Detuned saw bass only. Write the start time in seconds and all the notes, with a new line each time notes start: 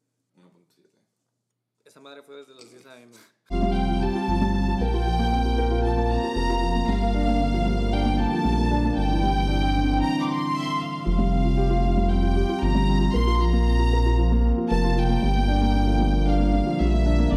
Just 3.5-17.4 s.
Already playing: F1
4.28 G1
4.80 A#1
6.35 F1
6.87 G1
8.44 A#1
8.97 G1
11.06 F1
12.62 G1
13.15 A#1
14.71 F1
15.23 G1
16.80 A#1
17.32 G1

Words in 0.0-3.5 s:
1.7. Esa madre fue desde las 10 a.m.